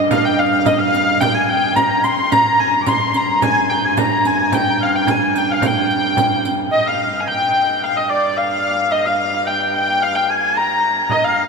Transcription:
Already playing: G2 D#5
0.11 F5, riq, frame drum
0.25 G5
0.39 F5, frame drum
0.66 D#5, riq, frame drum
0.78 F5
0.94 riq, frame drum
1.20 G5, riq, frame drum
1.34 G#5
1.49 G5, frame drum
1.76 A#5, riq, frame drum
2.04 C6, riq
2.32 G2 A#5, riq, frame drum
2.60 G#5, frame drum
2.74 A#5
2.81 D6
2.86 C6, riq, frame drum
3.14 A#5, riq, frame drum
3.42 G#5, riq, frame drum
3.70 G5, frame drum
3.84 G#5
3.97 A#5, riq, frame drum
4.25 G#5, riq, frame drum
4.52 G5, riq, frame drum
4.80 F5, frame drum
4.93 G5
5.07 G#5, riq, frame drum
5.35 G5, riq, frame drum
5.50 F5
5.62 G5, riq, frame drum
5.66 G5
5.90 riq, frame drum
6.17 riq, frame drum
6.45 riq
6.72 G2 D#5
6.86 F5
7.20 G#5
7.27 G5
7.83 F5
7.96 D#5
8.09 D5
8.37 F5
8.92 D#5
9.06 F5
9.46 G5
9.74 G5
10.02 F5
10.15 G5
10.29 G#5
10.57 A#5
11.10 G2 D#5, frame drum
11.24 F5
11.37 frame drum

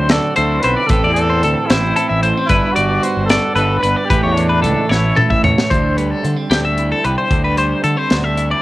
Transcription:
Already playing: D2 D3 F#3 C4 C5
0.09 F#4 A4 D5, snare, closed hi-hat
0.36 D2 E4 A4 C5, closed hi-hat
0.60 B1 C4 B4 C5, closed hi-hat
0.77 D5
0.87 A1 A2 A4 B4, kick, closed hi-hat
0.92 E3 C4 G4
1.03 E2 D5
1.13 E3 A4, closed hi-hat
1.30 C5
1.43 D2 C4 A4, closed hi-hat
1.67 A1 E4 C5, snare, closed hi-hat
1.71 C4
1.96 C4 A4, closed hi-hat
2.09 A1 E5
2.23 A3 C5, closed hi-hat
2.38 C4
2.46 G1 E4 B4, kick, closed hi-hat
2.50 G2 D4
2.72 F#4 D5, closed hi-hat
2.77 G1 G3
3.03 B3 C5, closed hi-hat
3.17 G1
3.26 A4, closed hi-hat
3.30 F#4 D5, snare
3.54 G1 D4 A4 B4, closed hi-hat
3.79 G1 B4
3.84 B3, closed hi-hat
3.96 D5
4.05 G4
4.10 A1 A2 A3 B4, kick, closed hi-hat
4.23 E2 C#5
4.34 D4, closed hi-hat
4.38 E3
4.49 B4
4.62 C#2 A3 A4, closed hi-hat
4.89 A1 E4 C#5, snare
4.93 A3
5.16 A3 A4, mid tom
5.30 A1 E5, kick
5.44 A3 C#5, floor tom
5.58 snare
5.70 D2 D3 C5, kick, closed hi-hat
5.97 G3 B4, closed hi-hat
6.11 A4
6.24 D3 A3, closed hi-hat
6.37 C4
6.50 D2 G4 A4, snare, closed hi-hat
6.65 E5
6.78 E4, closed hi-hat
6.92 A4
7.04 C2 G4 B4, closed hi-hat
7.18 C5
7.30 D2 D3, kick, closed hi-hat
7.44 B4
7.57 G3 C5, closed hi-hat
7.84 D3 A3 A4, closed hi-hat
7.97 C4 C5
8.10 D2 F#4, snare, closed hi-hat
8.24 A4 E5
8.37 E4, closed hi-hat
8.51 D5

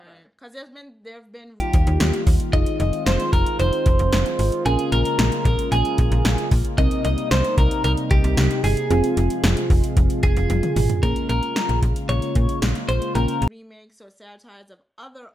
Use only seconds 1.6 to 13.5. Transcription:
Already playing: D#3 G3 A#3 D#4 F4 G4
1.60 closed hi-hat
1.73 D#2, kick, closed hi-hat
1.87 D#2, closed hi-hat
2.00 D#2, snare, closed hi-hat
2.13 closed hi-hat
2.27 D#2, kick, open hi-hat
2.40 closed hi-hat
2.53 F1 G#3 C4 D#4 F4 G#4 D#5, kick, closed hi-hat
2.66 closed hi-hat
2.80 F1 D#5, closed hi-hat
2.93 closed hi-hat
3.06 F1 C5, snare, closed hi-hat
3.20 closed hi-hat
3.33 F1 A#4, kick, closed hi-hat
3.46 closed hi-hat
3.59 F1 C5, closed hi-hat
3.73 closed hi-hat
3.86 F1, kick, closed hi-hat
3.99 F1, closed hi-hat
4.12 F1, snare, closed hi-hat
4.26 closed hi-hat
4.39 G#1, open hi-hat
4.52 closed hi-hat
4.66 A#1 C#3 A#3 C#4 G#4 A#4, closed hi-hat
4.79 closed hi-hat
4.92 A#1 A#4, closed hi-hat
5.05 closed hi-hat
5.19 A#1, snare, closed hi-hat
5.32 closed hi-hat
5.45 A#1 A#4, kick, closed hi-hat
5.59 closed hi-hat
5.72 A#1 G#4, closed hi-hat
5.85 closed hi-hat
5.98 A#1, kick, closed hi-hat
6.12 A#1, closed hi-hat
6.25 A#1, snare, closed hi-hat
6.38 closed hi-hat
6.51 A#1, kick, open hi-hat
6.65 closed hi-hat
6.78 C2 C3 G3 C4 D#4 A#4 D#5, kick, closed hi-hat
6.91 closed hi-hat
7.05 C2 D#5, closed hi-hat
7.18 closed hi-hat
7.31 C2 C5, snare, closed hi-hat
7.44 closed hi-hat
7.58 C2 A#4, kick, closed hi-hat
7.71 closed hi-hat
7.84 C2 A#4, closed hi-hat
7.97 closed hi-hat
8.11 C2 G4, kick, closed hi-hat
8.24 C2, closed hi-hat
8.37 C2, snare, closed hi-hat
8.51 closed hi-hat
8.64 G1 G#4, open hi-hat
8.77 closed hi-hat
8.90 F1 F3 G#3 C4 F4 G#4, closed hi-hat
9.04 closed hi-hat
9.17 F1, closed hi-hat
9.30 closed hi-hat
9.44 F1, snare, closed hi-hat
9.57 closed hi-hat
9.70 F1, kick, open hi-hat
9.84 closed hi-hat
9.97 F1, kick, closed hi-hat
10.10 closed hi-hat
10.23 F1 G#4, kick, closed hi-hat
10.37 F1, closed hi-hat
10.50 F1, closed hi-hat, high tom
10.63 closed hi-hat, mid tom
10.76 G#1, mid tom, open hi-hat
10.89 closed hi-hat, floor tom
11.03 A#1 C#3 G#3 A#3 C#4 F4 G#4 A#4, kick, closed hi-hat
11.16 closed hi-hat
11.29 A#1 A#4, closed hi-hat
11.43 closed hi-hat
11.56 snare, closed hi-hat
11.69 A#1, closed hi-hat
11.82 A#1, kick, closed hi-hat
11.96 closed hi-hat
12.09 A#1 C#5, closed hi-hat
12.22 closed hi-hat
12.35 A#2, kick, closed hi-hat
12.49 closed hi-hat
12.62 A#1, snare, closed hi-hat
12.75 closed hi-hat
12.89 A#1 C5, closed hi-hat
13.02 closed hi-hat
13.15 A#1 A#3 C#4 A#4 G5, closed hi-hat
13.28 closed hi-hat
13.42 A#1, closed hi-hat

